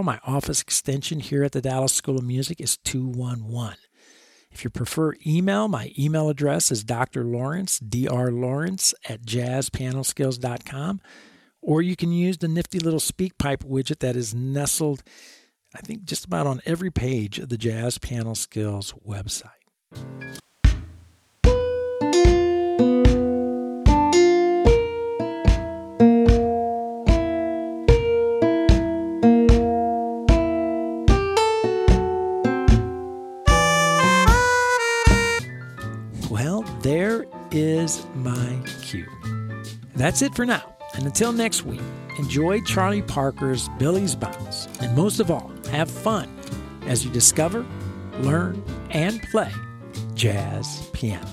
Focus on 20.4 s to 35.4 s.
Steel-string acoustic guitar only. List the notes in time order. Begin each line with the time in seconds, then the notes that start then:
21.45 G2 B4
22.01 D4
22.13 F4
22.27 G3
22.79 B3
23.05 D3
23.87 G3 D4
24.13 F4
24.65 C3 A#4
25.19 E4
25.45 G3
26.00 A#3
26.26 G2
27.06 G3 E4
27.88 C3 A#4
28.42 E4
28.71 G3
29.23 A#3
29.50 G2
30.29 G3 E4
31.09 D3 G4
31.37 A4
31.64 F#4
31.90 F#3
32.44 C4
32.70 A2
33.50 E3
34.03 F#3
34.31 G2
35.11 G3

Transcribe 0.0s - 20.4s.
My office extension here at the Dallas School of Music is 211. If you prefer email, my email address is Dr. Lawrence, drlawrence at jazzpianoskills.com. Or you can use the nifty little SpeakPipe widget that is nestled, I think, just about on every page of the Jazz Piano Skills website.